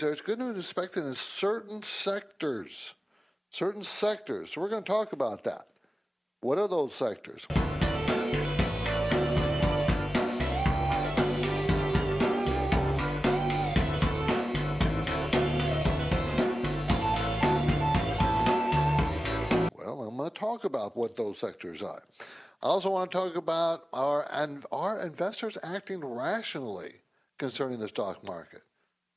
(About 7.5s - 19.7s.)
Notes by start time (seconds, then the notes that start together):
7.55 D1 C4 E4 F#4 A4, kick, ride
7.80 D1 C4 E4 F#4 A4 D5, kick, ride
7.95 A4
8.07 C4 E4 F#4 B4, snare, ride
8.31 G1 C4 E4 F#4 B4, ride
8.45 B4
8.57 A1 C4 E4 F#4 A4, kick, ride
8.82 C4 E4 F#4 A4 D5, ride
9.09 D1 C4 E4 F#4 A4, snare, ride
9.25 snare
9.36 C4 E4 F#4 A4, kick, ride
9.62 G1 B3 D4 F4 A4, kick, ride
9.88 G1 B3 D4 F4 A4, kick, ride
10.13 B3 D4 F4 A4, snare, ride
10.39 C2 B3 D4 F4 A4 E5, ride
10.52 G5
10.65 C#2 B3 D4 F4 A4, kick, ride
10.89 G1 B3 D4 F4 A4, ride
11.06 E5
11.16 G1 B3 D4 F4 A4 B4, snare, ride
11.31 snare
11.43 B3 D4 F4 G4 A4, ride
11.69 G1 B3 D4 F4 A4, kick, ride
11.93 G1 B3 D4 F4 A4, kick, ride
12.20 B3 D4 F4 A4, snare, ride
12.46 C2 B3 D4 F4 A4, ride
12.72 C#2 B3 D4 F4 A4, kick, ride
12.97 G1 B3 D4 F4 B4, ride
13.24 G1 B3 D4 F4 B4, snare, ride
13.28 G5
13.50 B3 D4 F4 A4, ride
13.76 D1 C4 E4 F#4 A4, kick, ride
13.81 E5
13.93 B4
14.02 D1 C4 E4 F#4 A4, kick, ride
14.06 A4
14.28 C4 E4 F#4 A4, snare, ride
14.54 G1 C4 E4 F#4 A4, ride
14.81 G#1 C4 E4 F#4 A4, kick, ride
15.07 D1 C4 E4 F#4 A4, ride
15.33 D1 C4 E4 F#4 A4 F5, snare, ride
15.46 snare
15.59 C4 E4 F#4 A4, ride
15.73 D#5
15.84 D1 C4 E4 F#4 A4 E5, kick, ride
15.99 B4
16.11 D1 C4 E4 F#4 A4 C5, kick, ride
16.26 snare
16.38 C4 E4 F#4 A4, snare, ride
16.63 G1 C4 E4 F#4 A4, ride
16.89 A1 C4 E4 F#4 A4 F5, kick, ride
17.02 A5
17.14 C4 E4 F#4 A4 F5, ride
17.27 F5
17.41 D1 C4 E4 F#4 A4 A5, snare, ride
17.56 F5
17.68 C4 E4 F#4 A4 F5, kick, ride
17.81 A5
17.94 A1 C#4 E4 G4 B4 F5, kick, ride
18.18 A1 A5, kick, ride
18.23 C#4 E4 G4 B4
18.34 snare
18.46 C#4, snare, ride
18.50 E4 G4 B4
18.72 D2 C#4 E4, ride
18.76 G4 B4
18.99 D#2 C#4 E4 G4 B4, kick, ride
19.24 A1 C#4 E4 G4 B4, ride
19.50 A1 C#4 E4 G4 B4, snare, ride
19.64 snare